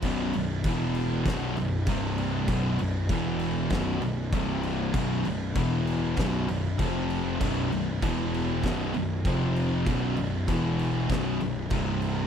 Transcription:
<<
  \new Staff \with { instrumentName = "Distorted electric guitar" } { \clef bass \time 4/4 \key e \dorian \tempo 4 = 98 <b,, fis, b,>8 <b,, fis,>8 <e, b, e>4 <b,, fis, b,>8 <b,, fis,>8 <c, g, c>4 | <b,, fis, b,>8 <b,, fis,>8 <e, b, e>4 <b,, fis, b,>8 <b,, fis,>8 <c, g, c>4 | <b,, fis, b,>8 <b,, fis,>8 <e, b, e>4 <b,, fis, b,>8 <b,, fis,>8 <f, c f>4 | <b,, fis, b,>8 <b,, fis,>8 <e, b, e>4 <b,, fis, b,>8 <b,, fis,>8 <f, c f>4 |
<b,, fis, b,>8 <b,, fis,>8 <e, b, e>4 <b,, fis, b,>8 <b,, fis,>8 <c, g, c>4 | }
  \new Staff \with { instrumentName = "Distorted electric guitar" } { \clef bass \time 4/4 \key e \dorian <b,, fis, b,>8 <b,, fis,>8 <e, b, e>4 <b,, fis, b,>8 <b,, fis,>8 <c, g, c>4 | <b,, fis, b,>8 <b,, fis,>8 <e, b, e>4 <b,, fis, b,>8 <b,, fis,>8 <c, g, c>4 | <b,, fis, b,>8 <b,, fis,>8 <e, b, e>4 <b,, fis, b,>8 <b,, fis,>8 <f, c f>4 | <b,, fis, b,>8 <b,, fis,>8 <e, b, e>4 <b,, fis, b,>8 <b,, fis,>8 <f, c f>4 |
<b,, fis, b,>8 <b,, fis,>8 <e, b, e>4 <b,, fis, b,>8 <b,, fis,>8 <c, g, c>4 | }
  \new Staff \with { instrumentName = "Distorted electric guitar" } { \clef bass \time 4/4 \key e \dorian <b,, fis, b,>8 <b,, fis,>8 <e, b, e>4 <b,, fis, b,>8 <b,, fis,>8 <c, g, c>4 | <b,, fis, b,>8 <b,, fis,>8 <e, b, e>4 <b,, fis, b,>8 <b,, fis,>8 <c, g, c>4 | <b,, fis, b,>8 <b,, fis,>8 <e, b, e>4 <b,, fis, b,>8 <b,, fis,>8 <f, c f>4 | <b,, fis, b,>8 <b,, fis,>8 <e, b, e>4 <b,, fis, b,>8 <b,, fis,>8 <f, c f>4 |
<b,, fis, b,>8 <b,, fis,>8 <e, b, e>4 <b,, fis, b,>8 <b,, fis,>8 <c, g, c>4 | }
  \new Staff \with { instrumentName = "Picked electric bass" } { \clef bass \time 4/4 \key e \dorian b,,,8 b,,,8 e,,4 b,,,8 b,,,8 c,,4 | b,,,8 b,,,8 e,,4 b,,,8 b,,,8 c,,4 | b,,,8 b,,,8 e,,4 b,,,8 b,,,8 f,,4 | b,,,8 b,,,8 e,,4 b,,,8 b,,,8 f,,4 |
b,,,8 b,,,8 e,,4 b,,,8 b,,,8 c,,4 | }
  \new DrumStaff \with { instrumentName = "Drums" } \drummode { \time 4/4 <cymc bd>8 cymc8 <cymc bd>8 cymc8 <cymc bd sn>8 cymc8 <cymc bd>8 cymc8 | <cymc bd>8 cymc8 <cymc bd>8 cymc8 <cymc bd sn>8 cymc8 <cymc bd>8 cymc8 | <cymc bd>8 cymc8 <cymc bd>8 cymc8 <cymc bd sn>8 cymc8 <cymc bd>8 cymc8 | <cymc bd>8 cymc8 <cymc bd>8 cymc8 <cymc bd sn>8 cymc8 <cymc bd>8 cymc8 |
<cymc bd>8 cymc8 <cymc bd>8 cymc8 <cymc bd sn>8 cymc8 <cymc bd>8 cymc8 | }
>>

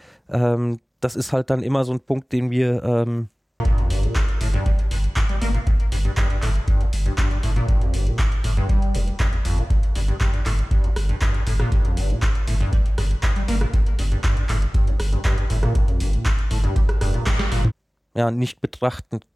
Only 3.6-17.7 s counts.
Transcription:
<<
  \new Staff \with { instrumentName = "Acid bass" } { \clef bass \time 4/4 \key g \minor \tempo 4 = 119 g,16 f,16 g,16 bes,16 g,16 r16 a,16 g,16 g16 r16 g,16 r16 g,16 g16 bes16 bes,16 | g,16 r16 g,16 g,16 g,16 g,16 a,16 r16 g,16 f,16 r16 g,16 g,16 g,16 a,16 bes,16 | g,16 f,16 g,16 bes,16 g,16 r16 a,16 g,16 g8 g,16 r16 g,16 f,16 f,16 c16 | g,16 r16 g,16 g,16 g,16 g,16 a,16 r16 g,16 f,16 r16 g,16 g,16 g,16 a,16 bes,16 |
g,16 f,16 g,16 bes,16 g,16 r16 a,16 g,16 g16 r16 g,16 r16 g,16 g16 bes16 bes,16 | g,16 r16 g,16 g,16 g,16 g,16 a,16 r16 g,16 f,16 r16 g,16 g,16 g,16 a,16 bes,16 | r16 f,16 g,16 bes,16 g,16 r16 a,16 g,16 g16 r16 g,16 bes,16 g,16 g16 bes,16 f,16 | }
  \new Staff \with { instrumentName = "Sub bass" } { \clef bass \time 4/4 \key g \minor r8 g,,8 r8 g,,8 r8 g,,8 r8 g,,8 | r8 g,,8 r8 g,,8 r8 g,,8 r8 g,,8 | r8 g,,8 r8 g,,8 r8 f,,8 r8 g,,8 | r8 g,,8 r8 g,,8 r8 g,,8 r8 g,,8 |
r8 g,,8 r8 g,,8 r8 g,,8 r8 g,,8 | r8 g,,8 r8 g,,8 r8 g,,8 r8 g,,8 | r8 g,,8 r8 g,,8 r8 f,,8 r8 g,,8 | }
  \new DrumStaff \with { instrumentName = "Drums" } \drummode { \time 4/4 <hh bd>16 hh16 hho16 hh16 <hc hh bd>16 hh16 hho16 hh16 <hh bd>16 hh16 hho16 hh16 <hc hh bd>16 hh16 hho16 hh16 | <hh bd>16 hh16 hho16 hh16 <hc hh bd>16 hh16 <hc hho>16 hh16 <hh bd>16 hh16 hho16 hh16 <hc hh bd>16 hh16 hho16 hh16 | <hh bd>16 hh16 hho16 hh16 <hc hh bd>16 hh16 hho16 hh16 <hh bd>16 hh16 hho16 hh16 <hc hh bd>16 hh16 hho16 hh16 | <hh bd>16 hh16 hho16 hh16 <hc hh bd>16 hh16 <hc hho>16 hh16 <hh bd>16 hh16 <hho ss>16 hh16 <hc hh bd>16 hh16 hho16 <hh ss>16 |
<hh bd>16 hh16 hho16 hh16 <hc hh bd>16 hh16 hho16 hh16 <hh bd>16 hh16 <hho ss>16 hh16 <hc hh bd>16 hh16 hho16 ss16 | <hh bd>16 hh16 hho16 hh16 <hc hh bd>16 hh16 <hc hho>16 hh16 <hh bd>16 hh16 <hho ss>16 hh16 <hc hh bd>16 hh16 hho16 <hh ss>16 | <hh bd>16 hh16 hho16 hh16 <hc hh bd>16 hh16 hho16 hh16 <hh bd>16 <hh ss>16 <hho ss>16 hh16 <hc hh bd sn>16 <hh sn>16 hho16 toml16 | }
>>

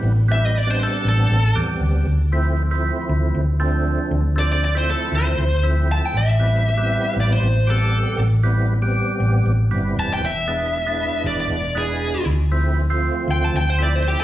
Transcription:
<<
  \new Staff \with { instrumentName = "Lead electric guitar" } { \time 4/4 \key a \minor \tempo 4 = 118 r8 e''16 dis''16 d''16 c''16 a'8 a'4 r4 | r1 | r8 d''16 d''16 d''16 c''16 a'8 c''4 r8 a''16 g''16 | e''2 d''16 c''8. a'4 |
r2. r8 a''16 g''16 | e''2 d''16 d''8. gis'4 | r2 g''16 a''16 g''16 c''16 d''16 c''16 g'16 a'16 | }
  \new Staff \with { instrumentName = "Tonewheel organ" } { \time 4/4 \key a \minor <g b c' e'>16 r16 <g b c' e'>8 r16 <g b c' d'>4. r16 <g b c' g'>4 | r8 <f a c' e'>8 r16 <f a c' e'>4. r16 <f a c' d'>4~ | <f a c' d'>16 r16 <f a c' d'>8 r16 <f a c' e'>4. r16 <f a c' e'>4 | r8 <g b c' e'>8 r16 <g b c' e'>4. r16 <g b c' g'>4~ |
<g b c' g'>16 r16 <g b c' e'>8 r16 <g b c' g'>4. r16 <g b c' e'>4 | r8 <gis b d' e'>8 r16 <gis b d' e'>4. r16 <gis b d' e'>4 | r8 <f a c' e'>8 r16 <f a c' f'>4. r16 <f a c' e'>4 | }
  \new Staff \with { instrumentName = "Fingered electric bass" } { \clef bass \time 4/4 \key a \minor a,,2 a,,8 a,,8 e,8 d,8 | d,2 d,8 d,4. | d,2 d,8 d,4. | a,,2 a,,8 a,,4. |
a,,2 a,,8 a,,8 g,,8 e,,8 | e,,2 e,,8 e,,4. | d,2 d,8 d,4. | }
>>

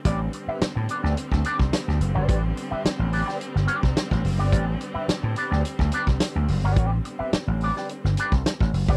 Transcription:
<<
  \new Staff \with { instrumentName = "Clean electric guitar" } { \time 4/4 \key a \minor \tempo 4 = 107 <c' g' b' d''>16 r8 <c' g' b' e''>16 r8 <c' g' b' d''>16 <c' g' b' d''>16 r8 <c' g' b' d''>16 r4 <c' g' b' d''>16 | <c' g' b' d''>16 r8 <c' g' b' e''>16 r8 <c' g' b' d''>16 <c' g' b' d''>16 r8 <c' g' b' d''>16 r4 <c' g' b' d''>16 | <c' g' b' d''>16 r8 <c' g' b' e''>16 r8 <c' g' b' d''>16 <c' g' b' d''>16 r8 <c' g' b' d''>16 r4 <c' g' b' d''>16 | <c' g' b' d''>16 r8 <c' g' b' e''>16 r8 <c' g' b' d''>16 <c' g' b' d''>16 r8 <c' g' b' d''>16 r4 <c' g' b' d''>16 | }
  \new Staff \with { instrumentName = "String section" } { \time 4/4 \key a \minor <d g b c'>1~ | <d g b c'>1~ | <d g b c'>1~ | <d g b c'>1 | }
  \new Staff \with { instrumentName = "Slap bass" } { \clef bass \time 4/4 \key a \minor a,,8 r8. a,16 r16 d,16 r16 d,16 r16 c,16 r16 d,16 fis,,16 g,,16 | a,,8 r8. a,,8 r8 g,,16 r16 c,16 r16 a,,16 fis,,16 g,,16 | a,,8 r8. a,16 r16 d,16 r16 d,16 r16 c,16 r16 d,16 fis,,16 g,,16 | a,,8 r8. a,,8 r8 g,,16 r16 c,16 r16 a,,16 fis,,16 g,,16 | }
  \new DrumStaff \with { instrumentName = "Drums" } \drummode { \time 4/4 <hh bd>8 hh8 <hh sn>8 hh16 sn16 hh16 <bd sn>16 hh16 <bd sn>16 <hh sn>16 sn16 hh8 | <hh bd>8 hh8 <hh sn>8 hho16 sn16 hh16 sn16 hh16 <bd sn>16 <hh sn>16 <bd sn>16 hho8 | <hh bd>8 hh8 <hh sn>8 hh16 sn16 hh16 <bd sn>16 hh16 <bd sn>16 <hh sn>8 hho8 | <hh bd>8 hh8 <hh sn>8 hho16 sn16 hh16 sn16 hh16 <bd sn>16 <hh sn>16 <bd sn>16 hho16 bd16 | }
>>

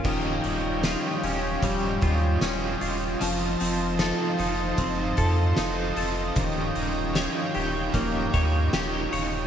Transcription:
<<
  \new Staff \with { instrumentName = "Analog synth pad" } { \time 4/4 \key ees \mixolydian \tempo 4 = 76 << { <des'' g''>1 | <c'' a''>1 | <des'' g''>1 | } \\ { <f' ees''>1~ | <f' ees''>1~ | <f' ees''>1 | } >> }
  \new Staff \with { instrumentName = "Clean electric guitar" } { \time 4/4 \key ees \mixolydian ees8 g8 f'8 des'8 g8 f'8 des'8 f'8 | f8 c'8 a'8 ees'8 c'8 a'8 ees'8 a'8 | ees8 ees'8 des''8 g'8 bes8 des''8 g'8 des''8 | }
  \new Staff \with { instrumentName = "Overdriven electric guitar" } { \time 4/4 \key ees \mixolydian <ees f des' f' g'>8 <des' f' g'>8 <ees f des' f' g'>8 <des' f' g'>8 <f des' f' g'>8 <des' f' g'>8 <ees f des' f' g'>8 <des' f' g'>8 | <f c' ees' a'>8 <c' ees' a'>8 <f c' ees' a'>8 <c' ees' a'>8 <f c' ees' a'>8 <c' ees' a'>8 <f c' ees' a'>8 <c' ees' a'>8 | <ees f des' ees' g'>8 <des' ees' g'>8 <ees f des' ees' g'>8 <des' ees' g'>8 <f des' ees' g'>8 <des' ees' g'>8 <ees f des' ees' g'>8 <des' ees' g'>8 | }
  \new Staff \with { instrumentName = "Sub bass" } { \clef bass \time 4/4 \key ees \mixolydian ees,,8 ees,,8. r16 ees,,8 ees,,8 ees,8 ees,,8 ees,,8 | f,,8 f,,8. r16 f,,8 f,,8 f,8 f,,8 f,,8 | ees,,8 ees,,8. r16 ees,,8 ees,,8 ees,8 ees,,8 ees,,8 | }
  \new DrumStaff \with { instrumentName = "Drums" } \drummode { \time 4/4 <cymc bd>8 hh8 <hh sn tamb>8 hh8 <hh bd>8 <hh bd>8 <hh sn tamb>8 hh8 | hh8 hh8 <hh sn tamb>8 hh8 <hh bd>8 <hh bd>8 <hh sn tamb>8 hh8 | <hh bd>8 hh8 <hh sn tamb>8 hh8 <hh bd>8 <hh bd>8 <hh sn tamb>8 hh8 | }
>>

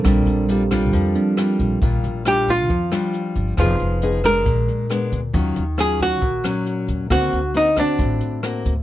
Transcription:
<<
  \new Staff \with { instrumentName = "Hollow-body jazz guitar" } { \time 4/4 \key bes \major \tempo 4 = 136 r1 | r4 g'8 f'2 r8 | f'4. bes'2 r8 | r4 aes'8 ges'2 r8 |
fis'4 ees'8 d'2 r8 | }
  \new Staff \with { instrumentName = "Tine electric piano" } { \time 4/4 \key bes \major << { a'4 g'4. r4. | r1 | r1 | r1 |
r1 | } \\ { <g c' d'>2~ <g c' d'>8 <g c' d'>8 r4 | r1 | r1 | r1 |
r1 | } >> }
  \new Staff \with { instrumentName = "Nylon-string guitar" } { \time 4/4 \key bes \major << { <g d' f'>4 <g d' f'>8 <g d' f'>4. <g d' f'>4 | <g d' f'>4 <g d' f'>4 r8 <g d' f'>4. | <ces' ees' aes'>4 <ces' ees' aes'>8 <aes d'>4. <aes ces' d'>8 r8 | <ges des' f'>8 r8 <ges des' f'>4 r8 <ges des'>4. |
<bes c' fis'>8 r8 <bes c' fis'>8 <c' fis'>4. <bes c' fis'>8 r8 | } \\ { bes,2 f2 | bes,2 f2 | f2 bes,2 | ees2 bes,2 |
d2 a,2 | } >> }
  \new Staff \with { instrumentName = "Upright bass" } { \clef bass \time 4/4 \key bes \major bes,,8 bes,,4. f,8 r4 bes,,8 | bes,,8 bes,,4. f,8 r4 g,,8 | f,,8 f,,4. bes,,8 r4 d,8 | ees,8 ees,4. bes,,8 r4 ees,8 |
d,8 d,4. a,,8 r4 d,8 | }
  \new DrumStaff \with { instrumentName = "Drums" } \drummode { \time 4/4 <hh bd ss>8 hh8 hh8 <hh bd ss>8 <hh bd>8 hh8 <hh ss>8 <hh bd>8 | <hh bd>8 hh8 <hh ss>8 <hh bd>8 <hh bd>8 <hh ss>8 hh8 <hh bd>8 | <hh bd ss>8 hh8 hh8 <hh bd ss>8 <hh bd>8 hh8 <hh ss>8 <hh bd>8 | <hh bd>8 hh8 <hh ss>8 <hh bd>8 <hh bd>8 <hh ss>8 hh8 <hh bd>8 |
<hh bd ss>8 hh8 hh8 <hh bd ss>8 <hh bd>8 hh8 <hh ss>8 <hh bd>8 | }
>>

